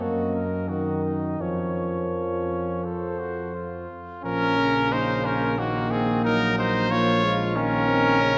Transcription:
0.00 F#2 A#3 F#4 A#4 D#5
0.35 A#4
0.69 D#3 F#4 A#4 D#5
1.05 D#4
1.40 F2 F3 C#4 A#4 C#5
2.14 C#4
2.84 A4 C5
3.19 F#4
3.54 F4
4.23 A#1 F3 C#4 A#4
4.58 C#3
4.92 A#3 D#4 C5
5.25 C#4 A#4
5.57 D#3 A#3 F#4
5.90 C4 G#4
6.23 F#3 D#4 A#4
6.57 D#4 C5
6.90 F3 A#3 F4 C#5
7.23 G#3
7.55 D#3 A#3 C#4 A#4
7.88 C4
8.20 C#3 C#4

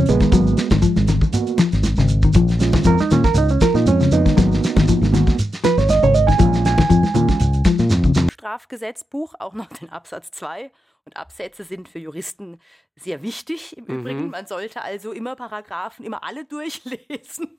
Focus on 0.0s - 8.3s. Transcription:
Already playing: C#3
0.06 A#1 G#3 B3, closed hi-hat, shekere
0.20 D#3, kick, snare, closed hi-hat, high conga, shekere
0.31 G#1 F#3 A#3 B3 F#4, kick, closed hi-hat, high conga, low conga, shekere
0.47 shekere
0.57 snare, closed hi-hat, shekere
0.70 G#1 D#3, kick, snare, closed hi-hat, high conga, shekere
0.82 F3, kick, closed hi-hat, high conga, shekere
0.96 G#1, snare, high conga, shekere
1.07 D#3, snare, closed hi-hat, low conga, shekere
1.21 kick, low conga, shekere
1.33 A#3 B3 F#4, closed hi-hat, high conga, shekere
1.47 closed hi-hat, shekere
1.58 F3, snare, closed hi-hat, high conga, shekere
1.72 G#1, snare, closed hi-hat, shekere
1.83 snare, closed hi-hat, high conga, shekere
1.96 G#1 C#3, snare, shekere
2.08 closed hi-hat, shekere
2.22 D#3, kick, closed hi-hat, shekere
2.33 A#1 F3, kick, closed hi-hat, high conga, low conga, shekere
2.48 snare, closed hi-hat, shekere
2.59 G#3 C#4 F4, snare, closed hi-hat, shekere
2.73 D#3, kick, snare, high conga, shekere
2.84 F2 F3 A#4, kick, closed hi-hat, high conga, shekere
2.98 D#4, snare, high conga, shekere
3.11 A#2 D#3 C#4, snare, closed hi-hat, low conga, shekere
3.24 A#4, muted fingered electric bass stroke, kick, snare, closed hi-hat, low conga, shekere
3.34 C#2 D#4, closed hi-hat, high conga, shekere
3.49 C#4, closed hi-hat, shekere
3.61 F3 A#4, kick, snare, closed hi-hat, high conga, shekere
3.74 A#2 D#4, snare, shekere
3.86 F2 C#4, closed hi-hat, high conga, shekere
4.01 C#3, snare, closed hi-hat, shekere
4.12 F2 B3 D#4, closed hi-hat, shekere
4.26 D#3, kick, snare, closed hi-hat, high conga, shekere
4.36 G#1 F#3 A#3 B3 F#4, kick, snare, closed hi-hat, high conga, low conga, shekere
4.52 snare, shekere
4.63 snare, closed hi-hat, shekere
4.76 G#1 D#3, kick, snare, closed hi-hat, high conga, shekere
4.88 F3, kick, closed hi-hat, high conga, shekere
5.01 G#1, snare, high conga, shekere
5.12 D#3 A#3 B3 F#4, snare, closed hi-hat, high conga, low conga, shekere
5.27 kick, snare, low conga, shekere
5.39 closed hi-hat, high conga, shekere
5.53 snare, closed hi-hat, shekere
5.64 F3 B4, snare, closed hi-hat, high conga, shekere
5.77 G#1 C#5, snare, closed hi-hat, shekere
5.89 D#5, snare, closed hi-hat, high conga, shekere
6.03 G#1 C#3 C#5, shekere
6.14 D#5, closed hi-hat, shekere
6.27 D#3 G#5, kick, snare, closed hi-hat, shekere
6.38 A#1 F3 G#3 C#4 F4, kick, closed hi-hat, high conga, low conga, shekere
6.53 snare, closed hi-hat, shekere
6.65 G#5, snare, closed hi-hat, shekere
6.78 D#3, kick, snare, high conga, shekere
6.90 F2 F3, kick, closed hi-hat, shekere
7.03 snare, high conga, shekere
7.14 A#2 D#3 G#3 C#4 F4, closed hi-hat, high conga, low conga, shekere
7.28 muted fingered electric bass stroke, kick, snare, closed hi-hat, low conga, shekere
7.40 C#2, closed hi-hat, high conga, shekere
7.53 closed hi-hat, shekere
7.64 F3, kick, snare, closed hi-hat, high conga, shekere
7.78 A#2, snare, shekere
7.90 F2, snare, high conga, shekere
8.04 C#3, kick, shekere
8.14 F2, snare, low conga, shekere

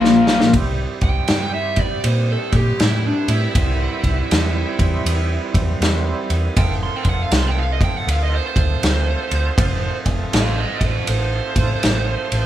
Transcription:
Already playing: A#1 A#2 F3 A#3 F4 A#4
0.04 snare
0.27 snare
0.40 snare
0.54 C2 G3 C4 E4 G4, kick, ride
1.01 C2 G5, kick, ride
1.28 G2, snare, ride
1.54 E5
1.76 D5, kick, ride
2.04 A#2 C5, ride
2.32 A4
2.52 A#2 G4, kick, ride
2.80 A2 E4, snare, ride
3.06 D4
3.28 A2 E4, ride
3.55 C2 G3 C4 E4, kick, ride
4.04 C2, kick, ride
4.31 E2, snare, ride
4.79 E2, kick, ride
5.05 E2, ride
5.54 E2, kick, ride
5.81 E2, snare, ride
6.30 E2, ride
6.57 F1 A3 C4 F4 A4 G5, kick, ride
6.83 C6
6.96 G5
7.05 F1, kick, ride
7.09 F#5
7.22 F5
7.32 C2, snare, ride
7.36 C6
7.47 G5
7.59 F5
7.72 D#5
7.81 G5, kick, ride
7.97 F#5
8.07 D2 F5, ride
8.23 D#5
8.35 C5
8.47 C5
8.56 D2, kick, ride
8.83 D2, snare, ride
9.31 D2, ride
9.58 F1 A3 C4 F4 A4, kick, ride
10.06 F1, kick, ride
10.33 A1 A4 F5, snare, ride
10.58 C5 D#5
10.81 A1 A4 C5, kick, ride
11.07 A1 C5, ride
11.56 A1, kick, ride
11.83 A1, snare, ride
12.32 A1, ride

